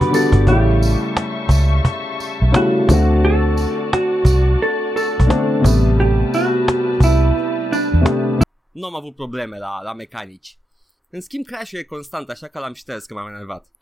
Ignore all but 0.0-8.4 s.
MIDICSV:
0, 0, Header, 1, 7, 480
1, 0, Start_track
1, 0, Tempo, 689655
1, 328, Time_signature, 4, 2, 24, 8
1, 5871, End_track
2, 0, Start_track
2, 0, Title_t, "String section"
2, 0, Program_c, 0, 48
2, 0, Note_on_c, 0, 55, 77
2, 0, Note_on_c, 0, 78, 76
2, 0, Note_on_c, 0, 83, 65
2, 0, Note_on_c, 0, 86, 87
2, 307, Note_off_c, 0, 86, 0
2, 308, Note_off_c, 0, 83, 0
2, 310, Note_off_c, 0, 78, 0
2, 325, Note_on_c, 0, 81, 71
2, 328, Note_on_c, 0, 85, 92
2, 329, Note_on_c, 0, 76, 69
2, 1980, Note_off_c, 0, 55, 0
2, 1991, Note_off_c, 0, 76, 0
2, 1991, Note_off_c, 0, 85, 0
2, 2016, Note_on_c, 0, 66, 80
2, 2016, Note_on_c, 0, 74, 74
2, 3899, Note_off_c, 0, 81, 0
2, 3912, Note_off_c, 0, 74, 0
2, 3913, Note_off_c, 0, 66, 0
2, 3925, Note_on_c, 0, 55, 81
2, 3925, Note_on_c, 0, 71, 75
2, 3929, Note_on_c, 0, 81, 75
2, 5871, Note_off_c, 0, 55, 0
2, 5871, Note_off_c, 0, 71, 0
2, 5871, Note_off_c, 0, 81, 0
2, 5871, End_track
3, 0, Start_track
3, 0, Title_t, "Hollow-body jazz guitar"
3, 0, Program_c, 1, 26
3, 0, Note_on_c, 1, 71, 88
3, 101, Note_off_c, 1, 71, 0
3, 101, Note_on_c, 1, 69, 89
3, 318, Note_off_c, 1, 69, 0
3, 336, Note_on_c, 1, 67, 95
3, 1275, Note_off_c, 1, 67, 0
3, 1275, Note_on_c, 1, 66, 95
3, 1780, Note_off_c, 1, 66, 0
3, 1782, Note_on_c, 1, 66, 91
3, 2227, Note_off_c, 1, 66, 0
3, 2259, Note_on_c, 1, 69, 95
3, 2735, Note_off_c, 1, 69, 0
3, 2738, Note_on_c, 1, 66, 78
3, 3216, Note_off_c, 1, 66, 0
3, 3218, Note_on_c, 1, 69, 96
3, 3445, Note_off_c, 1, 69, 0
3, 3453, Note_on_c, 1, 69, 95
3, 4142, Note_off_c, 1, 69, 0
3, 4176, Note_on_c, 1, 67, 90
3, 4413, Note_off_c, 1, 67, 0
3, 4416, Note_on_c, 1, 66, 80
3, 4895, Note_off_c, 1, 66, 0
3, 4898, Note_on_c, 1, 64, 73
3, 5376, Note_on_c, 1, 62, 84
3, 5825, Note_off_c, 1, 64, 0
3, 5866, Note_off_c, 1, 62, 0
3, 5871, End_track
4, 0, Start_track
4, 0, Title_t, "Felt piano"
4, 0, Program_c, 2, 0
4, 0, Control_c, 2, 64, 127
4, 0, Note_on_c, 2, 50, 73
4, 0, Note_on_c, 2, 55, 66
4, 0, Note_on_c, 2, 59, 73
4, 0, Note_on_c, 2, 66, 85
4, 73, Note_off_c, 2, 50, 0
4, 73, Note_on_c, 2, 50, 77
4, 74, Note_off_c, 2, 55, 0
4, 84, Note_off_c, 2, 59, 0
4, 85, Note_on_c, 2, 55, 70
4, 91, Note_off_c, 2, 66, 0
4, 94, Note_on_c, 2, 59, 71
4, 108, Note_on_c, 2, 66, 75
4, 309, Note_off_c, 2, 50, 0
4, 315, Note_off_c, 2, 55, 0
4, 319, Note_off_c, 2, 59, 0
4, 326, Note_off_c, 2, 66, 0
4, 328, Note_on_c, 2, 49, 79
4, 338, Control_c, 2, 64, 0
4, 341, Note_on_c, 2, 55, 75
4, 352, Note_on_c, 2, 57, 73
4, 362, Note_on_c, 2, 64, 89
4, 468, Control_c, 2, 64, 127
4, 1243, Note_off_c, 2, 49, 0
4, 1249, Note_off_c, 2, 55, 0
4, 1255, Note_off_c, 2, 57, 0
4, 1260, Note_off_c, 2, 64, 0
4, 1755, Note_on_c, 2, 49, 78
4, 1767, Note_on_c, 2, 55, 66
4, 1777, Note_on_c, 2, 57, 71
4, 1787, Note_on_c, 2, 64, 82
4, 1990, Note_off_c, 2, 49, 0
4, 1996, Note_off_c, 2, 55, 0
4, 2001, Note_off_c, 2, 57, 0
4, 2005, Note_on_c, 2, 50, 91
4, 2006, Note_off_c, 2, 64, 0
4, 2015, Note_on_c, 2, 57, 72
4, 2016, Control_c, 2, 64, 0
4, 2027, Note_on_c, 2, 60, 69
4, 2038, Note_on_c, 2, 66, 101
4, 2154, Control_c, 2, 64, 127
4, 2921, Note_off_c, 2, 50, 0
4, 2926, Note_off_c, 2, 57, 0
4, 2932, Note_off_c, 2, 60, 0
4, 2938, Note_off_c, 2, 66, 0
4, 3667, Note_on_c, 2, 50, 74
4, 3676, Note_on_c, 2, 57, 71
4, 3687, Note_on_c, 2, 60, 73
4, 3698, Note_on_c, 2, 62, 89
4, 3904, Note_on_c, 2, 48, 78
4, 3905, Note_off_c, 2, 57, 0
4, 3906, Note_off_c, 2, 50, 0
4, 3916, Note_off_c, 2, 60, 0
4, 3916, Note_on_c, 2, 57, 75
4, 3921, Note_off_c, 2, 62, 0
4, 3928, Note_on_c, 2, 59, 79
4, 3937, Control_c, 2, 64, 0
4, 3938, Note_on_c, 2, 55, 85
4, 4053, Control_c, 2, 64, 127
4, 4830, Note_off_c, 2, 48, 0
4, 4836, Note_off_c, 2, 57, 0
4, 4842, Note_off_c, 2, 59, 0
4, 4847, Note_off_c, 2, 55, 0
4, 5576, Note_on_c, 2, 48, 83
4, 5586, Note_on_c, 2, 57, 81
4, 5600, Note_on_c, 2, 59, 77
4, 5609, Note_on_c, 2, 67, 90
4, 5821, Note_off_c, 2, 48, 0
4, 5825, Note_off_c, 2, 57, 0
4, 5832, Note_off_c, 2, 59, 0
4, 5833, Note_on_c, 2, 48, 80
4, 5837, Note_off_c, 2, 67, 0
4, 5846, Note_on_c, 2, 57, 77
4, 5871, Note_off_c, 2, 48, 0
4, 5871, Note_off_c, 2, 57, 0
4, 5871, End_track
5, 0, Start_track
5, 0, Title_t, "Fingered electric bass"
5, 0, Program_c, 3, 33
5, 227, Note_on_c, 3, 31, 94
5, 307, Note_off_c, 3, 31, 0
5, 328, Note_on_c, 3, 33, 95
5, 655, Note_off_c, 3, 33, 0
5, 1038, Note_on_c, 3, 37, 88
5, 1243, Note_off_c, 3, 37, 0
5, 1683, Note_on_c, 3, 35, 101
5, 1756, Note_off_c, 3, 35, 0
5, 2012, Note_on_c, 3, 38, 90
5, 2539, Note_off_c, 3, 38, 0
5, 2958, Note_on_c, 3, 36, 99
5, 3163, Note_off_c, 3, 36, 0
5, 3620, Note_on_c, 3, 35, 93
5, 3685, Note_off_c, 3, 35, 0
5, 3930, Note_on_c, 3, 33, 99
5, 4332, Note_off_c, 3, 33, 0
5, 4875, Note_on_c, 3, 36, 100
5, 5081, Note_off_c, 3, 36, 0
5, 5523, Note_on_c, 3, 40, 94
5, 5596, Note_off_c, 3, 40, 0
5, 5871, End_track
6, 0, Start_track
6, 0, Title_t, "Cajon"
6, 6, Note_on_c, 9, 36, 90
6, 76, Note_off_c, 9, 36, 0
6, 225, Note_on_c, 9, 36, 97
6, 295, Note_off_c, 9, 36, 0
6, 326, Note_on_c, 9, 36, 104
6, 396, Note_off_c, 9, 36, 0
6, 812, Note_on_c, 9, 38, 107
6, 881, Note_off_c, 9, 38, 0
6, 1036, Note_on_c, 9, 36, 88
6, 1105, Note_off_c, 9, 36, 0
6, 1285, Note_on_c, 9, 36, 103
6, 1355, Note_off_c, 9, 36, 0
6, 1533, Note_on_c, 9, 38, 36
6, 1603, Note_off_c, 9, 38, 0
6, 1769, Note_on_c, 9, 38, 112
6, 1839, Note_off_c, 9, 38, 0
6, 2009, Note_on_c, 9, 36, 116
6, 2079, Note_off_c, 9, 36, 0
6, 2259, Note_on_c, 9, 38, 39
6, 2328, Note_off_c, 9, 38, 0
6, 2737, Note_on_c, 9, 38, 103
6, 2806, Note_off_c, 9, 38, 0
6, 2957, Note_on_c, 9, 36, 90
6, 3026, Note_off_c, 9, 36, 0
6, 3219, Note_on_c, 9, 38, 52
6, 3288, Note_off_c, 9, 38, 0
6, 3449, Note_on_c, 9, 38, 34
6, 3519, Note_off_c, 9, 38, 0
6, 3617, Note_on_c, 9, 36, 96
6, 3686, Note_off_c, 9, 36, 0
6, 3691, Note_on_c, 9, 38, 106
6, 3761, Note_off_c, 9, 38, 0
6, 3928, Note_on_c, 9, 36, 100
6, 3998, Note_off_c, 9, 36, 0
6, 4174, Note_on_c, 9, 38, 37
6, 4244, Note_off_c, 9, 38, 0
6, 4415, Note_on_c, 9, 38, 36
6, 4485, Note_off_c, 9, 38, 0
6, 4651, Note_on_c, 9, 38, 106
6, 4721, Note_off_c, 9, 38, 0
6, 4821, Note_on_c, 9, 38, 23
6, 4874, Note_on_c, 9, 36, 85
6, 4891, Note_off_c, 9, 38, 0
6, 4944, Note_off_c, 9, 36, 0
6, 5135, Note_on_c, 9, 38, 46
6, 5205, Note_off_c, 9, 38, 0
6, 5372, Note_on_c, 9, 38, 35
6, 5441, Note_off_c, 9, 38, 0
6, 5520, Note_on_c, 9, 38, 29
6, 5590, Note_off_c, 9, 38, 0
6, 5608, Note_on_c, 9, 38, 103
6, 5678, Note_off_c, 9, 38, 0
6, 5848, Note_on_c, 9, 38, 38
6, 5871, Note_off_c, 9, 38, 0
6, 5871, End_track
7, 0, Start_track
7, 0, Title_t, "Drums"
7, 97, Note_on_c, 9, 54, 70
7, 166, Note_off_c, 9, 54, 0
7, 574, Note_on_c, 9, 54, 56
7, 643, Note_off_c, 9, 54, 0
7, 1050, Note_on_c, 9, 54, 61
7, 1120, Note_off_c, 9, 54, 0
7, 1533, Note_on_c, 9, 54, 40
7, 1603, Note_off_c, 9, 54, 0
7, 2017, Note_on_c, 9, 54, 68
7, 2086, Note_off_c, 9, 54, 0
7, 2488, Note_on_c, 9, 54, 51
7, 2558, Note_off_c, 9, 54, 0
7, 2967, Note_on_c, 9, 54, 66
7, 3037, Note_off_c, 9, 54, 0
7, 3460, Note_on_c, 9, 54, 40
7, 3529, Note_off_c, 9, 54, 0
7, 3937, Note_on_c, 9, 54, 77
7, 4007, Note_off_c, 9, 54, 0
7, 4410, Note_on_c, 9, 54, 50
7, 4480, Note_off_c, 9, 54, 0
7, 4891, Note_on_c, 9, 54, 65
7, 4961, Note_off_c, 9, 54, 0
7, 5379, Note_on_c, 9, 54, 39
7, 5449, Note_off_c, 9, 54, 0
7, 5871, End_track
0, 0, End_of_file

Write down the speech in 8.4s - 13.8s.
Nu am avut probleme la, la mecanici. În schimb, crash-ul e constant, așa că l-am șters că m-am enervat.